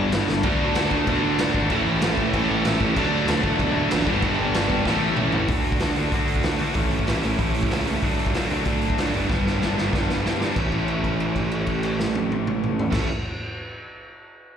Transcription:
Already playing: G1 G2 D3 G3 B3 D4
0.12 G1 G2 D3 G3 B3 D4, snare, crash
0.29 G1 G2 D3 G3 B3 D4, snare
0.43 D2 D3 F#3 A3 D4 F#4, kick, crash
0.75 D2 D3 F#3 A3 D4 F#4, snare, crash
0.91 D2 D3 F#3 A3 D4 F#4, kick
1.07 B2 D3 F#3 A3 D4 F#4, kick, crash
1.23 D2
1.38 D2 D3 F#3 A3 D4 F#4, snare, crash
1.54 G#1 D3 F#3 A3 D4 F#4, kick
1.70 A1 A2 E3 A3 C#4 E4, kick, crash
1.87 A1
2.02 A1 A2 E3 A3 C#4 E4, snare, crash
2.18 A2 E3 A3 C#4 E4, kick
2.33 A1 A2 E3 A3 C#4 E4, kick, crash
2.50 A1
2.65 A1 A2 E3 A3 C#4 E4, snare, crash
2.81 A1 A2 E3 A3 C#4 E4, kick
2.96 D2 D3 F#3 A3 D4, kick, crash
3.28 D2 D3 F#3 A3 D4, snare, crash
3.43 D2 D3 F#3 A3 D4, kick
3.59 B2 D3 F#3 A3 D4, kick, crash
3.75 D2
3.90 A1 D3 F#3 A3 D4, snare, crash
4.06 G1 G2 D3 G3 B3 D4, kick
4.22 G1 G2 D3 G3 B3 D4, kick, crash
4.40 G1
4.54 G1 G2 D3 G3 B3 D4, snare, crash
4.70 G2 D3 G3 B3 D4, kick
4.85 A1 A2 E3 A3 C#4 E4, kick, snare
5.03 A1
5.17 A1 A2 E3 A3 C#4 E4, mid tom
5.32 A1 A2 E3 A3 C#4 E4, floor tom
5.48 D2 D3 A3 D4 F#4, kick, open hi-hat
5.64 open hi-hat
5.72 kick
5.80 D2 D3 A3 D4 F#4, snare, open hi-hat
5.96 D2 D3 A3 D4 F#4, open hi-hat
6.12 D2 D3 A3 D4 F#4, kick, open hi-hat
6.28 open hi-hat
6.36 kick
6.43 D2 D3 A3 D4 F#4, snare, open hi-hat
6.59 D2 D3 A3 D4 F#4, open hi-hat
6.74 A1 A2 E3 A3 C#4 E4, kick, open hi-hat
6.91 A1, open hi-hat
6.99 kick
7.07 A1 A2 E3 A3 C#4 E4, snare, open hi-hat
7.23 A1 A2 E3 A3 C#4 E4, open hi-hat
7.39 A1 A2 E3 A3 C#4 E4, kick, open hi-hat
7.55 A1, open hi-hat
7.63 kick
7.71 C#2 A2 E3 A3 C#4 E4, snare, open hi-hat
7.87 A2 E3 A3 C#4 E4, open hi-hat
8.03 D2 D3 F#3 A3 D4, kick, open hi-hat
8.19 open hi-hat
8.26 kick
8.34 D2 D3 F#3 A3 D4, snare, open hi-hat
8.50 D2 D3 F#3 A3 D4, open hi-hat
8.65 D2 D3 F#3 A3 D4, kick, open hi-hat
8.82 open hi-hat
8.90 kick
8.98 D2 D3 F#3 A3 D4, snare, open hi-hat
9.14 G1 G2 D3 G3 B3 D4, open hi-hat
9.30 G1 G2 D3 G3 B3 D4, kick, snare
9.46 G1, snare
9.61 G1 G2 D3 G3 B3 D4, snare
9.78 G1 G2 D3 G3 B3 D4, snare
9.93 G1 G2 D3 G3 B3 D4, kick, snare
10.10 G1, snare
10.25 G2 D3 G3 B3 D4, snare
10.41 G2 D3 G3 B3 D4, snare
10.56 A1 A2 E3 A3 C#4 E4, kick, crash
10.72 kick, crash
10.88 crash
11.04 kick, crash
11.20 crash
11.35 kick, crash
11.51 crash
11.66 kick, crash
11.83 crash
12.00 snare
12.15 high tom
12.32 high tom
12.47 mid tom
12.64 mid tom
12.79 floor tom
12.92 A1 A2 E3 A3 C#4 E4, kick, snare, crash

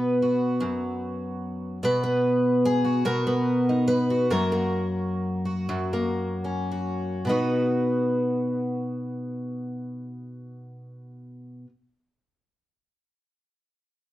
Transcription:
Already playing: B2 B3 B4
0.22 F#4
0.60 F#2
1.83 B2 B4
2.03 B3
2.65 G#4
2.85 F#4
3.05 B2 A#4
3.27 B3
3.69 D#4
3.88 B4
4.10 F#4
4.30 F#2 A#3 F#4 A#4
4.52 A#3
5.45 F#4
5.69 F#2
5.93 A#3
6.44 C#4
6.72 F#4
7.25 B2 B3
7.29 D#4 F#4 B4

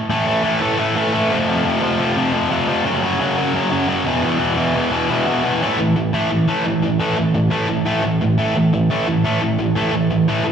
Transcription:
0.10 A2 E3 A3
0.27 A2 E3 A3
0.43 A2 E3 A3
0.61 A2 E3 A3
0.78 A2 E3 A3
0.96 A2 E3 A3
1.13 A2 E3 A3
1.30 F2 C3 F3
1.48 F2 C3 F3
1.65 F2 C3 F3
1.82 F2 C3 F3
1.99 F2 C3 F3
2.17 F2 C3 F3
2.34 F2 C3 F3
2.50 F2 C3 F3
2.68 F2 C3 F3
2.85 F#2 C#3 F#3
3.03 F#2 C#3 F#3
3.20 F#2 C#3 F#3
3.37 F#2 C#3 F#3
3.54 F#2 C#3 F#3
3.71 F#2 C#3 F#3
3.88 F#2 C#3 F#3
4.06 E2 B2 E3
4.23 E2 B2 E3
4.39 E2 B2 E3
4.57 E2 B2 E3
4.75 E2 B2 E3
4.91 E2 B2 E3
5.09 E2 B2 E3
5.26 E2 B2 E3
5.43 E2 B2 E3
5.61 A2 E3 A3
5.78 A2 E3
5.96 A2 E3
6.13 A2 E3 A3
6.31 A2 E3
6.48 A2 E3 A3
6.65 A2 E3
6.82 A2 E3
6.99 A2 E3 A3
7.17 A2 E3
7.34 A2 E3
7.50 A2 E3 A3
7.68 A2 E3
7.86 A2 E3 A3
8.03 A2 E3
8.21 A2 E3
8.38 A2 E3 A3
8.55 A2 E3
8.73 A2 E3
8.90 A2 E3 A3
9.07 A2 E3
9.25 A2 E3 A3
9.41 A2 E3
9.59 A2 E3
9.76 A2 E3 A3
9.92 A2 E3
10.11 A2 E3
10.28 A2 E3 A3
10.45 A2 E3

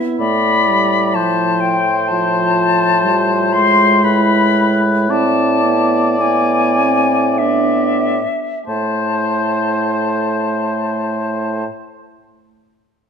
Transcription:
Already playing: B3 E4
0.18 A2 A3 D5 B5
0.69 G3
1.14 F3 C5 A5
1.60 G5
2.08 F3 F4 A5
3.04 G3 F4
3.53 G#3 C6
4.04 A2 E4 B4 B5
5.09 C4 E4 D5 A5
5.63 B3
6.20 B3 E4 G#5
6.78 C4
7.38 B3 D4 D5 E5
8.66 A2 A3 E4 C5 A5

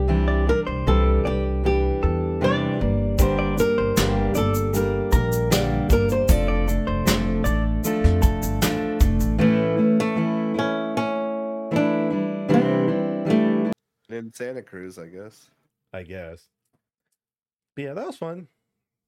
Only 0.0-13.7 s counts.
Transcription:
Already playing: C2 G4
0.08 C3 E3 G3 D4 G4
0.28 D5
0.47 G3 D4 G4 A#4
0.67 C2 C5
0.87 C2 C3 E3 G3 D4 G4 A4
1.25 C2 G3 D4 G4 D5
1.64 E3 G3 D4 G4
2.03 E2 A4
2.41 C3 E3 G3 D4 G4 D5
2.79 G1 G3 A#3 D4 G4
3.18 G2 D3 G3 A#3 D4 G4 C5, kick, shaker
3.39 D5
3.57 G3 A#3 D4 G4 A#4, shaker
3.78 G1 C5
3.96 G1 G2 D3 G3 A#3 D4 G4, snare, shaker
4.34 G1 G3 A#3 D4 G4 A4 D5, shaker
4.54 shaker
4.73 G3 A#3 D4 G4 A#4, shaker
5.12 A#1 A#4, kick, shaker
5.33 shaker
5.50 G2 D3 G3 A#3 D4 G4 D5, snare, shaker
5.89 G1 G3 A#3 D4 G4 A#4, kick, shaker
6.09 C5, shaker
6.28 F1 F3 A3 D4 A4 D5, kick, shaker
6.48 D5
6.68 A3 D4 A4, shaker
6.87 F1 C5
7.05 F1 F3 A3 D4 A4, snare, shaker
7.44 A1 A3 D4 A4 D5, shaker
7.84 F3 A3 D4 A4, shaker
8.04 F2, snare
8.22 F1 A4, kick, shaker
8.43 G1, shaker
8.62 A1 F3 A3 D4 A4, snare, shaker
9.00 F1 A3 D4 A4, kick, shaker
9.20 A1, shaker
9.38 A2 E3 A3 C#4 E4
9.77 A3 C#4 E4
10.00 A3
10.16 E3 A3 C#4 E4
10.54 A3 C#4 E4
10.59 C#4
10.97 C#4
11.71 E3 A3 E4
11.76 D4
12.10 G3 D4 E4
12.48 C3 E3 G3 D4 E4
12.54 C4
12.87 G3 D4 E4
13.25 E3 G3 D4 E4
13.30 A3
13.65 G3 D4 E4

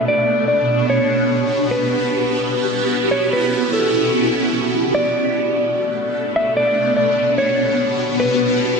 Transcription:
Already playing: B2 B3 D4
0.08 F#4 G4 D5
0.48 D5
0.90 C#5
1.70 B3 C#4 E4 B4
3.11 C#5
3.33 B4
3.73 A4
4.94 B3 D4 D5
6.36 E5
6.56 B2 F#4 G4 D5
6.97 D5
7.38 C#5
8.20 B4

